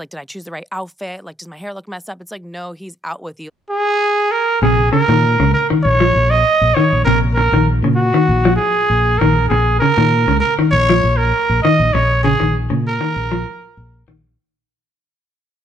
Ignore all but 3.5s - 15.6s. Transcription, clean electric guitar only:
4.63 C3
4.93 C#3
5.09 D#3
5.40 C#3
5.70 D#3
6.00 F3
6.77 D#3
7.07 C3
7.37 muted clean electric guitar stroke
7.54 D#3
7.84 C#3
8.14 D#3
8.45 F3
9.21 D#3
9.51 muted clean electric guitar stroke
9.82 C#3
9.98 D#3
10.28 C#3
10.59 D#3
10.90 F3
11.65 D#3
11.95 muted clean electric guitar stroke
12.24 C#3
12.40 D#3
12.70 C#3
13.01 D#3
13.32 F3
14.08 D#3

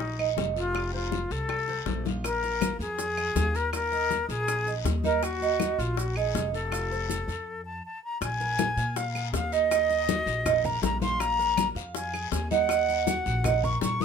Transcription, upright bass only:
Already playing: A#1
0.37 F1
1.30 C2
1.86 A#1
2.79 F2
3.35 D#2
4.29 A#1
4.85 D#2
5.79 A#1
6.35 F1
7.28 F2
8.21 A#1
8.77 A#2
9.33 D#2
10.26 A#1
10.82 A#1
11.75 F2
12.32 D#2
13.26 A#1
13.82 A#1

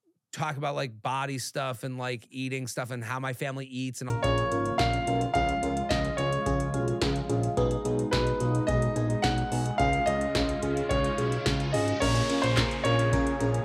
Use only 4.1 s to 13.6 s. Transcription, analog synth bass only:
4.24 A#1
4.52 G#1
4.80 A#1
5.07 B1
5.35 C#2
5.63 C#2
5.91 C#2
6.18 C#2
6.46 C#2
6.74 B1
7.02 C#2
7.29 A#1
7.57 B1
7.85 B1
8.13 B1
8.41 B1
8.68 B1
8.96 A#1
9.24 B1
9.52 B1
9.80 C#2
10.07 C#2
10.35 C#2
10.63 C#2
10.91 C#2
11.18 B1
11.46 C#2
11.74 G#1
12.02 A#1
12.43 A#1
12.85 A#1
13.41 A#1

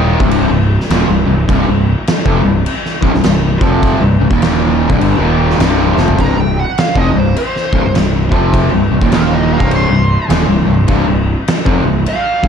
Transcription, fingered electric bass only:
Already playing: D#1
0.20 C1
0.50 C1
0.90 D#1
1.09 C1
1.28 C1
1.49 C1
1.68 C1
2.26 F1
2.45 C1
3.03 C1
3.13 C1
3.24 C1
3.61 F1
4.01 C1
4.20 C1
4.31 D#1
4.90 C1
5.01 G1
5.18 D#1
5.59 C1
5.97 F1
6.19 C1
6.37 C1
6.96 F1
7.15 C1
7.73 C1
7.84 C1
7.95 C1
8.32 F1
8.72 C1
8.91 C1
9.02 D#1
9.61 C1
9.90 C1
10.30 D#1
10.49 C1
10.66 C1
10.89 C1
11.07 C1
11.67 F1
11.85 C1
12.44 C1

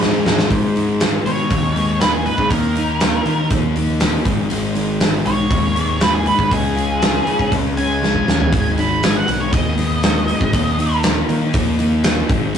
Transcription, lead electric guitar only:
1.26 C#5
2.01 B4
2.14 G#4
2.26 B4
2.50 A#4
5.26 C#5
6.02 B4
6.14 G#4
6.27 B4
6.52 G#4
7.77 G#5
8.79 B5
9.04 G#5
9.16 F#5
9.40 C#5
9.53 D#5

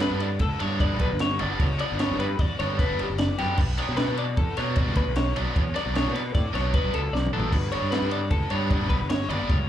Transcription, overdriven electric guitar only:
0.00 D3 G3 B3 D4
0.60 D3 G3 B3 D4
0.81 D3 G3 B3 D4
1.40 D3 G3 B3 D4
1.79 D3 G3 B3 D4
1.99 D3 G3 B3 D4
2.60 D3 G3 B3 D4
2.80 D3 G3 B3 D4
3.39 D3 G3 B3 D4
3.78 B2 F#3 B3 D4
3.99 B2 F#3 B3 D4
4.58 B2 F#3 B3 D4
4.77 B2 F#3 B3 D4
5.36 B2 F#3 B3 D4
5.75 B2 F#3 B3 D4
5.94 B2 F#3 B3 D4
6.54 B2 F#3 B3 D4
6.74 B2 F#3 B3 D4
7.34 B2 F#3 B3 D4
7.73 D3 G3 B3 D4
7.93 D3 G3 B3 D4
8.51 D3 G3 B3 D4
8.72 D3 G3 B3 D4
9.30 D3 G3 B3 D4

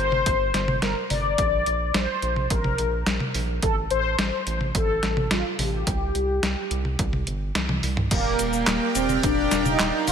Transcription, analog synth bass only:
0.00 G1
0.26 G1
0.54 G1
0.82 G1
1.10 G1
1.38 A#1
1.67 A#1
1.95 A#1
2.23 A#1
2.51 A#1
2.79 A#1
3.07 A#1
3.35 A#1
3.63 A1
3.91 A1
4.19 A1
4.47 A1
4.75 A1
5.03 A1
5.31 A1
5.59 A1
5.87 C2
6.15 C2
6.43 C2
6.71 C2
6.99 C2
7.27 G1
7.55 C2
7.83 C2
8.11 D#1
8.39 D#1
8.67 D#1
8.95 D#1
9.24 D#1
9.51 D#1
9.79 D#1
10.07 D#1

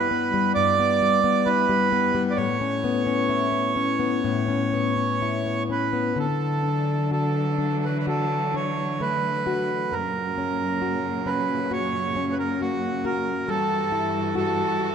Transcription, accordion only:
Already playing: B4
0.55 D5
1.46 B4
2.31 D5
2.36 C#5
5.71 B4
6.19 A4
7.12 A4
7.85 B4
7.99 B4
8.08 A4
8.56 C#5
9.01 B4
9.92 A#4
11.26 B4
11.72 C#5
12.32 B4
12.39 A#4
12.61 F#4
13.05 A#4
13.48 A4
14.37 A4

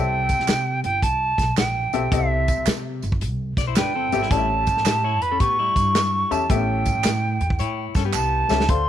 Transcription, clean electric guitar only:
3.58 D5
3.67 E4 C5
3.77 D4 B4
3.95 C4 A4
4.13 B3 G4
4.22 G3 E4
4.86 G4 E5
5.04 E4 C#5
5.22 B4
5.31 C#4 A4
5.41 B3 G4
5.59 G3 E4
7.59 E4 C#5
7.96 C#4 A4
8.05 B3 G4

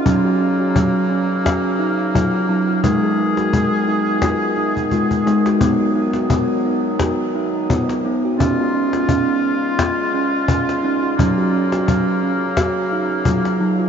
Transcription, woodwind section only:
Already playing: C#3
0.05 F#3 A#3
2.82 D#3 B3 G#4
5.61 D#3 F#3
8.38 C#3 G#3 F4
11.17 F#3 A#3

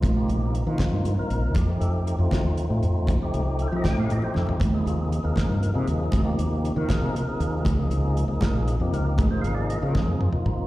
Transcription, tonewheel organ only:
Already playing: C3 F3 A#3 D#4
0.06 F4
0.15 C3 F3 A#3 D#4 G4
0.32 G4
0.66 C3 F3 A#3 D#4 F4
1.17 C3 F3 A#3 D#4 A#4
1.58 G4
1.68 F3 A3 C4 D#4 G4
1.80 A4
2.19 F3 A3 C4 D#4 F4
2.69 F3 A3 C4 D#4 F4
3.20 F3 A3 C4 D#4 G4
3.62 A4
3.68 F3 C5
3.72 A3 C4 D#4 G4 D#5
3.85 G5
3.99 F5
4.12 D#5
4.21 F3 A3 C4 D#4 G4 C5
4.37 A4
4.50 F4
4.63 D#4
4.73 C3 F3 A#3 D#4 G#4
4.77 E4
4.89 F4
5.04 G#4
5.23 C3 F3 A#3 D#4 A#4
5.73 C3 F3 A#3 D#4 G#4
6.23 C3 F3 A#3 D#4 G4
6.76 C3 F3 A#3 D#4 A#4
6.91 G#4
7.18 A#4
7.27 C3 F3 A#3 D#4 G#4
7.67 G#4
7.77 C3 F3 A#3 D#4 G#4
8.28 C3 F3 A#3 D#4 G#4
8.42 A#4
8.80 C3 F3 A#3 D#4 G4
8.93 A#4
9.07 G4
9.18 G#4
9.31 C3 F3 A#3 D#4 G#4 C5
9.41 F5
9.54 D5
9.69 D#5
9.78 C3 F3 A#3 D#4 A#4
9.83 G#4
9.88 F4
9.94 C#4
10.09 D#4
10.21 F4
10.32 C3 F3 A#3 D#4 F4

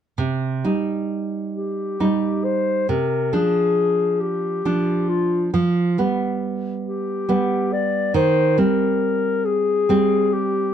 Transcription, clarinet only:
1.56 G4
2.45 C5
2.89 A#4
3.33 G#4
4.21 G4
5.08 F4
6.84 G4
7.73 D5
8.16 C5
8.59 A#4
9.45 G#4
10.33 G4

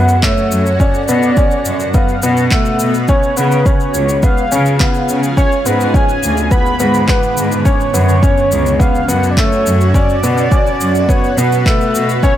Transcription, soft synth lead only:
Already playing: F#5
0.23 C#5
0.80 D5
1.94 F5
2.23 F#5
3.09 C#5
3.37 B4
3.66 C#5
4.23 F5
5.37 C#5
5.66 B4
5.94 G#5
6.51 B5
7.09 B4
7.66 C#5
8.80 F5
9.09 F#5
9.30 D5
9.38 C#5
9.95 D5
11.09 C#5
11.37 B4
12.23 C#5

